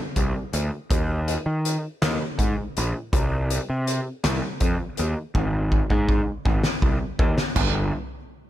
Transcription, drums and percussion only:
0, 0, Header, 1, 2, 480
1, 0, Start_track
1, 0, Tempo, 738916
1, 590, Time_signature, 6, 3, 24, 8
1, 5516, End_track
2, 0, Start_track
2, 0, Title_t, "Drums"
2, 105, Note_on_c, 9, 36, 76
2, 105, Note_on_c, 9, 42, 66
2, 170, Note_off_c, 9, 36, 0
2, 170, Note_off_c, 9, 42, 0
2, 346, Note_on_c, 9, 42, 70
2, 411, Note_off_c, 9, 42, 0
2, 588, Note_on_c, 9, 36, 101
2, 589, Note_on_c, 9, 42, 84
2, 653, Note_off_c, 9, 36, 0
2, 653, Note_off_c, 9, 42, 0
2, 831, Note_on_c, 9, 42, 73
2, 896, Note_off_c, 9, 42, 0
2, 1073, Note_on_c, 9, 42, 66
2, 1138, Note_off_c, 9, 42, 0
2, 1312, Note_on_c, 9, 42, 83
2, 1313, Note_on_c, 9, 38, 100
2, 1377, Note_off_c, 9, 42, 0
2, 1378, Note_off_c, 9, 38, 0
2, 1552, Note_on_c, 9, 36, 79
2, 1554, Note_on_c, 9, 42, 66
2, 1616, Note_off_c, 9, 36, 0
2, 1619, Note_off_c, 9, 42, 0
2, 1797, Note_on_c, 9, 42, 59
2, 1862, Note_off_c, 9, 42, 0
2, 2033, Note_on_c, 9, 36, 101
2, 2034, Note_on_c, 9, 42, 81
2, 2098, Note_off_c, 9, 36, 0
2, 2099, Note_off_c, 9, 42, 0
2, 2277, Note_on_c, 9, 42, 66
2, 2342, Note_off_c, 9, 42, 0
2, 2517, Note_on_c, 9, 42, 61
2, 2582, Note_off_c, 9, 42, 0
2, 2754, Note_on_c, 9, 38, 98
2, 2754, Note_on_c, 9, 42, 90
2, 2818, Note_off_c, 9, 42, 0
2, 2819, Note_off_c, 9, 38, 0
2, 2991, Note_on_c, 9, 42, 64
2, 2994, Note_on_c, 9, 36, 77
2, 3056, Note_off_c, 9, 42, 0
2, 3059, Note_off_c, 9, 36, 0
2, 3231, Note_on_c, 9, 42, 60
2, 3296, Note_off_c, 9, 42, 0
2, 3475, Note_on_c, 9, 36, 100
2, 3540, Note_off_c, 9, 36, 0
2, 3714, Note_on_c, 9, 36, 73
2, 3779, Note_off_c, 9, 36, 0
2, 3834, Note_on_c, 9, 36, 62
2, 3899, Note_off_c, 9, 36, 0
2, 3954, Note_on_c, 9, 36, 82
2, 4019, Note_off_c, 9, 36, 0
2, 4193, Note_on_c, 9, 36, 86
2, 4258, Note_off_c, 9, 36, 0
2, 4310, Note_on_c, 9, 38, 77
2, 4375, Note_off_c, 9, 38, 0
2, 4432, Note_on_c, 9, 36, 85
2, 4497, Note_off_c, 9, 36, 0
2, 4672, Note_on_c, 9, 36, 102
2, 4737, Note_off_c, 9, 36, 0
2, 4792, Note_on_c, 9, 38, 84
2, 4857, Note_off_c, 9, 38, 0
2, 4910, Note_on_c, 9, 43, 100
2, 4910, Note_on_c, 9, 49, 88
2, 4911, Note_on_c, 9, 36, 87
2, 4975, Note_off_c, 9, 43, 0
2, 4975, Note_off_c, 9, 49, 0
2, 4976, Note_off_c, 9, 36, 0
2, 5516, End_track
0, 0, End_of_file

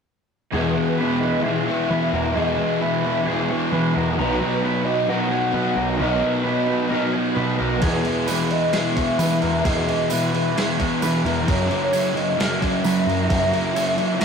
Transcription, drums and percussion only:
0, 0, Header, 1, 2, 480
1, 0, Start_track
1, 0, Tempo, 455927
1, 557, Time_signature, 4, 2, 24, 8
1, 15000, End_track
2, 0, Start_track
2, 0, Title_t, "Drums"
2, 8230, Note_on_c, 9, 49, 83
2, 8236, Note_on_c, 9, 36, 119
2, 8335, Note_off_c, 9, 49, 0
2, 8341, Note_off_c, 9, 36, 0
2, 8475, Note_on_c, 9, 49, 61
2, 8580, Note_off_c, 9, 49, 0
2, 8712, Note_on_c, 9, 54, 95
2, 8716, Note_on_c, 9, 49, 89
2, 8818, Note_off_c, 9, 54, 0
2, 8821, Note_off_c, 9, 49, 0
2, 8955, Note_on_c, 9, 49, 60
2, 9061, Note_off_c, 9, 49, 0
2, 9191, Note_on_c, 9, 49, 78
2, 9197, Note_on_c, 9, 38, 109
2, 9297, Note_off_c, 9, 49, 0
2, 9302, Note_off_c, 9, 38, 0
2, 9441, Note_on_c, 9, 36, 76
2, 9442, Note_on_c, 9, 49, 61
2, 9546, Note_off_c, 9, 36, 0
2, 9548, Note_off_c, 9, 49, 0
2, 9677, Note_on_c, 9, 49, 88
2, 9683, Note_on_c, 9, 54, 107
2, 9782, Note_off_c, 9, 49, 0
2, 9788, Note_off_c, 9, 54, 0
2, 9812, Note_on_c, 9, 38, 32
2, 9917, Note_off_c, 9, 38, 0
2, 9917, Note_on_c, 9, 49, 60
2, 10023, Note_off_c, 9, 49, 0
2, 10161, Note_on_c, 9, 36, 116
2, 10163, Note_on_c, 9, 49, 91
2, 10267, Note_off_c, 9, 36, 0
2, 10268, Note_off_c, 9, 49, 0
2, 10409, Note_on_c, 9, 49, 66
2, 10515, Note_off_c, 9, 49, 0
2, 10632, Note_on_c, 9, 54, 111
2, 10639, Note_on_c, 9, 49, 90
2, 10737, Note_off_c, 9, 54, 0
2, 10744, Note_off_c, 9, 49, 0
2, 10893, Note_on_c, 9, 49, 60
2, 10998, Note_off_c, 9, 49, 0
2, 11135, Note_on_c, 9, 49, 85
2, 11141, Note_on_c, 9, 38, 116
2, 11241, Note_off_c, 9, 49, 0
2, 11246, Note_off_c, 9, 38, 0
2, 11368, Note_on_c, 9, 36, 83
2, 11371, Note_on_c, 9, 49, 59
2, 11473, Note_off_c, 9, 36, 0
2, 11477, Note_off_c, 9, 49, 0
2, 11604, Note_on_c, 9, 54, 112
2, 11608, Note_on_c, 9, 49, 77
2, 11709, Note_off_c, 9, 54, 0
2, 11713, Note_off_c, 9, 49, 0
2, 11857, Note_on_c, 9, 49, 59
2, 11962, Note_off_c, 9, 49, 0
2, 12088, Note_on_c, 9, 36, 114
2, 12090, Note_on_c, 9, 49, 79
2, 12193, Note_off_c, 9, 36, 0
2, 12195, Note_off_c, 9, 49, 0
2, 12328, Note_on_c, 9, 49, 55
2, 12433, Note_off_c, 9, 49, 0
2, 12561, Note_on_c, 9, 54, 103
2, 12568, Note_on_c, 9, 49, 82
2, 12666, Note_off_c, 9, 54, 0
2, 12673, Note_off_c, 9, 49, 0
2, 12815, Note_on_c, 9, 49, 58
2, 12920, Note_off_c, 9, 49, 0
2, 13057, Note_on_c, 9, 49, 83
2, 13063, Note_on_c, 9, 38, 117
2, 13163, Note_off_c, 9, 49, 0
2, 13168, Note_off_c, 9, 38, 0
2, 13290, Note_on_c, 9, 36, 79
2, 13295, Note_on_c, 9, 49, 60
2, 13395, Note_off_c, 9, 36, 0
2, 13400, Note_off_c, 9, 49, 0
2, 13522, Note_on_c, 9, 54, 105
2, 13541, Note_on_c, 9, 49, 84
2, 13627, Note_off_c, 9, 54, 0
2, 13647, Note_off_c, 9, 49, 0
2, 13787, Note_on_c, 9, 49, 60
2, 13893, Note_off_c, 9, 49, 0
2, 14004, Note_on_c, 9, 36, 121
2, 14005, Note_on_c, 9, 49, 83
2, 14110, Note_off_c, 9, 36, 0
2, 14110, Note_off_c, 9, 49, 0
2, 14251, Note_on_c, 9, 49, 62
2, 14356, Note_off_c, 9, 49, 0
2, 14488, Note_on_c, 9, 54, 102
2, 14491, Note_on_c, 9, 49, 90
2, 14593, Note_off_c, 9, 54, 0
2, 14597, Note_off_c, 9, 49, 0
2, 14718, Note_on_c, 9, 49, 60
2, 14823, Note_off_c, 9, 49, 0
2, 14959, Note_on_c, 9, 49, 86
2, 14964, Note_on_c, 9, 38, 120
2, 15000, Note_off_c, 9, 38, 0
2, 15000, Note_off_c, 9, 49, 0
2, 15000, End_track
0, 0, End_of_file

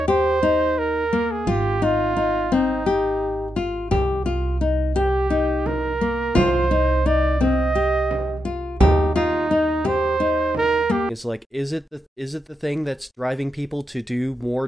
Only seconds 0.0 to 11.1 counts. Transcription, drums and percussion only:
0, 0, Header, 1, 2, 480
1, 0, Start_track
1, 0, Key_signature, -3, "minor"
1, 0, Tempo, 697674
1, 1015, Time_signature, 7, 3, 24, 8
1, 7631, End_track
2, 0, Start_track
2, 0, Title_t, "Frame drum"
2, 2694, Note_on_c, 9, 64, 46
2, 2763, Note_off_c, 9, 64, 0
2, 3415, Note_on_c, 9, 64, 37
2, 3484, Note_off_c, 9, 64, 0
2, 3895, Note_on_c, 9, 64, 42
2, 3964, Note_off_c, 9, 64, 0
2, 4377, Note_on_c, 9, 64, 52
2, 4446, Note_off_c, 9, 64, 0
2, 5100, Note_on_c, 9, 64, 44
2, 5168, Note_off_c, 9, 64, 0
2, 5335, Note_on_c, 9, 64, 19
2, 5404, Note_off_c, 9, 64, 0
2, 5579, Note_on_c, 9, 64, 44
2, 5648, Note_off_c, 9, 64, 0
2, 6057, Note_on_c, 9, 64, 62
2, 6126, Note_off_c, 9, 64, 0
2, 6773, Note_on_c, 9, 64, 43
2, 6842, Note_off_c, 9, 64, 0
2, 7012, Note_on_c, 9, 64, 17
2, 7080, Note_off_c, 9, 64, 0
2, 7256, Note_on_c, 9, 64, 39
2, 7324, Note_off_c, 9, 64, 0
2, 7631, End_track
0, 0, End_of_file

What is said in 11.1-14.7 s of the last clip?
Is like, is it the is it the thing that's driving people to do more